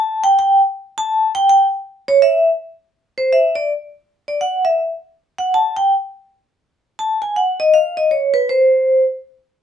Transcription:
vibraphone
Already playing: A5
0.24 G5
0.39 G5
0.98 A5
1.35 G5
1.49 G5
2.08 C#5
2.22 E5
3.18 C5
3.33 E5
3.55 D5
4.28 D5
4.41 F#5
4.65 E5
5.38 F#5
5.54 A5
5.77 G5
6.99 A5
7.22 G#5
7.36 F#5
7.60 D#5
7.74 F5
7.97 D#5
8.11 C#5
8.34 B4
8.49 C5

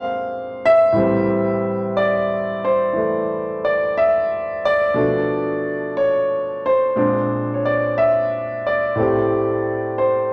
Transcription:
grand piano
Already playing: A#2 G#3 A#3 C4 D4 F5
0.65 E5
0.92 A2 E3 G3
0.97 C4
1.97 D5
2.64 C5
2.93 E3 A3
3.65 D5
3.97 E5
4.65 D5
4.94 B2 F3 A3 D4
5.97 C#5
6.66 C5
6.96 A#2 G#3 C4 D4
7.54 C#5
7.65 D5
7.98 E5
8.67 D5
8.96 A2 A3 C4
9.01 G4
9.98 C5

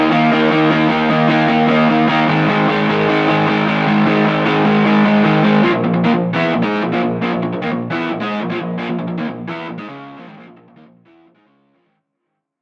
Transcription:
overdriven electric guitar
Already playing: A#3 D#4
0.11 D#3 A#3 D#4
0.31 D#3 A#3 D#4
0.51 D#3 A#3 D#4
0.70 D#3 A#3 D#4
0.89 D#3 A#3 D#4
1.09 D#3 A#3 D#4
1.29 D#3 A#3 D#4
1.48 D#3 A#3 D#4
1.68 D#3 A#3 D#4
1.89 D#3 A#3 D#4
2.08 D#3 A#3 D#4
2.27 G#2 D#3 G#3
2.47 G#2 D#3 G#3
2.68 G#2 D#3 G#3
2.88 G#2 D#3 G#3
3.07 G#2 D#3 G#3
3.28 G#2 D#3 G#3
3.47 G#2 D#3 G#3
3.66 G#2 D#3 G#3
3.87 G#2 D#3 G#3
4.06 G#2 D#3 G#3
4.26 G#2 D#3 G#3
4.45 G#2 D#3 G#3
4.64 G#2 D#3 G#3
4.85 G#2 D#3 G#3
5.05 G#2 D#3 G#3
5.24 G#2 D#3 G#3
5.43 G#2 D#3 G#3
5.63 A#2 F3
5.73 A#2 F3
5.84 A#2 F3
5.94 A#2 F3
6.04 D#3 A#3
6.14 A#2 F3
6.33 E3 B3 E4
6.53 A#2 F3
6.62 G#3 D#4 G#4
6.82 A#2 F3
6.92 A#2 F3
7.03 A#2 F3
7.22 A#2 F3
7.33 A#2 F3
7.43 A#2 F3
7.53 A#2 F3
7.62 D#3 A#3
7.72 A#2 F3
7.90 E3 B3 E4
8.10 A#2 F3
8.20 G#3 D#4 G#4
8.41 A#2 F3
8.50 A#2 F3
8.60 A#2 F3
8.78 A#2 F3
8.89 A#2 F3
8.99 A#2 F3
9.07 A#2 F3
9.18 D#3 A#3
9.27 A#2 F3
9.48 E3 B3 E4
9.69 A#2 F3
9.78 G#3 D#4
9.88 C#3 G#3 C#4
10.17 A#2 F3
10.27 G#2 D#3
10.38 A#2 F3
10.47 A#2 F3
10.57 A#2 F3
10.68 A#2 F3
10.76 D#3 A#3
10.86 A#2 F3
11.05 E3 B3 E4
11.26 A#2 F3
11.35 G#3 D#4
11.45 C#3 G#3 C#4
11.74 A#2 F3
11.85 G#2 D#3

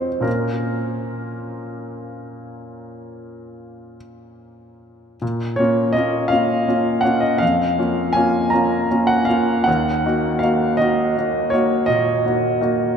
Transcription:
grand piano
Already playing: F2 C4 F4 F#4 C5 C#5
0.21 A#2 A#3 C#4 F4 A#4
5.22 A#2
5.56 A#3 C#4 F4 C#5
5.93 A#3 D#5
5.97 C#4 F4
6.28 A#3 C#4 F5
6.32 F4
6.68 A#3 C#4 F4
7.01 A#3 F#5
7.05 C#4 F4
7.20 D#5
7.38 F2 F5
7.78 A#3 C#4 F4
8.13 A#3 C#4 G#5
8.17 F4
8.50 A#3 C#4 F4 A#5
8.91 A#3 C#4 F4
9.07 F#5
9.25 A#3 C#4 F5
9.29 F4
9.64 D#2 F#5
10.05 A#3 D#4 F#4
10.39 A#3 D#4 F5
10.43 F#4
10.77 A#3 D#4 F#4 D#5
11.17 A#3 D#4 F#4
11.50 A#3 D#4 F#4 C#5
11.86 A#2 D#5
12.25 A#3 D#4 F#4
12.61 A#3 D#4 F#4

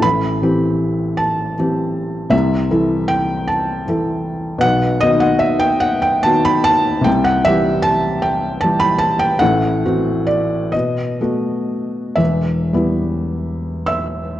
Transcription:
felt piano
0.00 A1 A2 B5
0.42 E3 C4 G4
1.17 A5
1.58 E3 C4 G4
2.30 C2 C3 E5
2.71 E3 E4 A4
3.08 G5
3.47 A5
3.88 E3 E4 A4
4.58 B2 F#5
4.63 B1
5.00 D#3 B3 F#4 D#5
5.20 F#5
5.39 E5
5.59 G5
5.80 F#5
6.02 G5
6.23 D#3 B3 F#4 A5
6.45 B5
6.64 A5
7.01 C3 G5
7.06 C2
7.25 F#5
7.45 E3 G3 G4 E5
7.82 A5
8.22 G5
8.61 E3 G3 G4 A5
8.80 B5
8.98 A5
9.19 G5
9.39 A1 A2 F#5
9.85 E3 C4 F#4
10.26 D5
10.72 B2 D#5
11.21 A3 B3 F#4
12.15 E1 E2 E5
12.73 G3 B3 E4
13.87 E5 E6

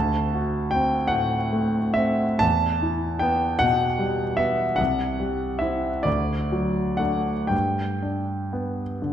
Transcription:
grand piano
Already playing: D2 A5
0.35 F#4
0.71 C4 G5
1.07 A2 F#5
1.52 A3
1.94 C4 E5
2.39 E2 A5
2.82 E4
3.19 B3 G5
3.59 B2 F#5
3.99 G3
4.37 B3 E5
4.76 C2 F#5
5.20 G3
5.59 C4 E4 E5
6.03 D2 D5
6.52 F#3
6.97 A3 D4 F#5
7.47 G2 G5
8.02 D4
8.53 B3
9.02 D3

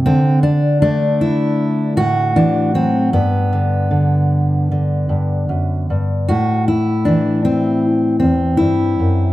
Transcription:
steel-string acoustic guitar
0.06 D3 C4
0.43 D4
0.82 A3 D4
1.21 E4
1.97 A2 F#4
2.36 E3 D4
2.74 F#3 C4
3.13 G2 B3
3.53 D3
3.91 D3
4.72 D3
5.09 G2
5.49 F#2
5.90 G2
6.28 A2 F#4
6.68 E4
7.05 E3 D4
7.45 C4
8.20 E2 C4
8.57 G2 E4
9.00 F#2

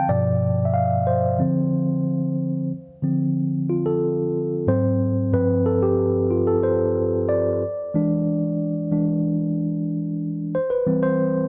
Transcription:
tine electric piano
Already playing: D3 F3 C4 F5 G5 A5
0.08 G2 B2 F3 D5
0.65 E5
0.74 F5
1.07 C5
1.39 D3 F3 C4
3.03 D3 F3 C4
3.70 F4
3.86 A4
4.67 G#2 F#3 C4 C5
5.32 G2 F3 C4 B4
5.66 A4
5.83 G4
6.31 F4
6.47 A4
6.63 C5
7.29 D5
7.94 E3 G#3 D4
8.91 E3 G#3 D4
10.55 C5
10.70 B4
10.86 E3 G3 C4
11.03 C5

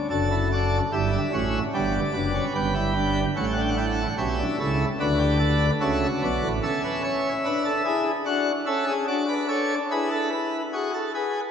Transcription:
pipe organ
0.10 F#1 F#2 D4 A4 A5
0.31 E4
0.53 F#4 D5
0.93 G1 G2 E4 G4 E5
1.13 D4
1.33 A1 A2 C#4 F#4
1.74 G1 G2 B3 G4 D5
2.14 F#1 F#2 D4 B4
2.35 C#4
2.55 G1 G2 B3 G5
2.75 E4
2.95 D4
3.36 A1 A2 C#4 A4 F#5
3.44 G5
3.52 F#5
3.57 D4 G5
3.68 F#5
3.77 E4 G5
3.86 F#5
4.18 B1 B2 C#4 G4 E5
4.39 D4
4.59 C#2 C#3 E4 A4
5.00 D2 D3 F#4 B4 D5
5.19 G4
5.39 A4
5.81 C#2 C#3 F#4 A4 E5
6.23 B1 B2 B4 D5
6.43 A1 A2
6.63 C#4 A4 E5
6.84 B4
7.03 C#5
7.45 D4 B4
7.65 A4
7.85 E4 G#4
8.25 D4 F#4 F#5
8.67 C#4 A4 E5
8.87 G#4
9.08 D4 F#4 D5
9.28 B4
9.48 A4 C#5
9.91 E4 G#4 B4
10.11 A4
10.32 B4
10.73 F#4 G#4
10.94 A4
11.14 G#4 B4

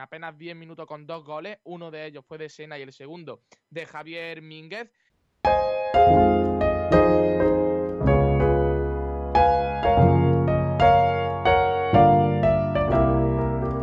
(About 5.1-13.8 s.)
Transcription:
grand piano
5.45 C5 D#5 G#5
5.94 G#4 C5 F5
6.06 F2 D#3
6.14 G#3 F4
6.61 D#5
6.91 D#3 F3 D#4 G#4 C5 D#5
7.40 D#4 G#4 C5
8.01 C#2 C#3
8.07 B3 F4 G#4 C#5
8.12 F4
8.40 F4 G#4 B4
9.35 B4 F5 G#5
9.83 A#4 C#5 F5
9.97 F#2 C#3 A#3
10.02 F3
10.48 D#5
10.80 A#4 C#5 F5
11.45 A#4 C#5 F#5
11.93 G2 D3 A#3 F4 A#4 D5 F5
12.43 E5
12.75 D5
12.88 C2 C3 A#3
12.92 E4 G4 A#4 E5
13.39 A#4
13.62 G4

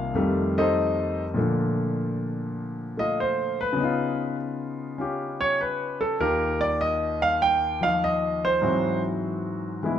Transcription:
grand piano
Already playing: C2 C3 D#3 A#3 F4 F5
0.14 F2 D#3 G3 A3
0.58 D#4 A4 C5 D#5
1.34 A#2 F3 A3
1.39 D3
2.97 A3 F4 D#5
3.20 C5
3.61 B4
3.73 C#3 B3
3.80 D#4 F4
4.98 C#4 F4 G4
5.41 C#5
5.61 B4
6.01 A4
6.20 D#2 D#3 F4 G4 A#4
6.61 D5
6.81 D#5
7.22 F5
7.42 G5
7.81 F3 D#4 F4 F5
8.04 D#5
8.45 C5
8.62 G#2 E3 F#3 C4 F#4
9.83 E3 G#3 B3 E4

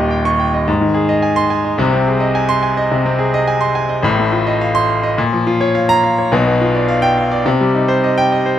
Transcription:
grand piano
Already playing: D#1 D#2 A#2 G4 D#5
0.11 G5
0.25 C#6
0.39 G5
0.54 D#5
0.68 G#2
0.81 D#3
0.94 G#4
1.09 D#5
1.22 G#5
1.36 C6
1.50 G#5
1.65 D#5
1.78 C2 C3
1.93 C4
2.08 G#4
2.20 D#5
2.35 G#5
2.49 C6
2.63 G#5
2.77 D#5
2.92 C3
3.06 C4
3.19 G#4
3.34 D#5
3.48 G#5
3.61 C6
3.75 G#5
3.89 D#5
4.03 A1 A2
4.18 A3
4.33 F4
4.47 D#5
4.61 F5
4.75 C6
4.89 F5
5.03 D#5
5.18 A#2
5.33 F3
5.47 F4
5.61 C#5
5.75 F5
5.89 A#5
6.04 F5
6.18 C#5
6.32 B1 B2
6.47 B3
6.61 F4
6.75 D5
6.88 F5
7.02 G5
7.17 F5
7.31 D5
7.46 C3
7.61 G3
7.75 D#4
7.88 C5
8.04 D#5
8.18 G5
8.32 D#5
8.46 C5

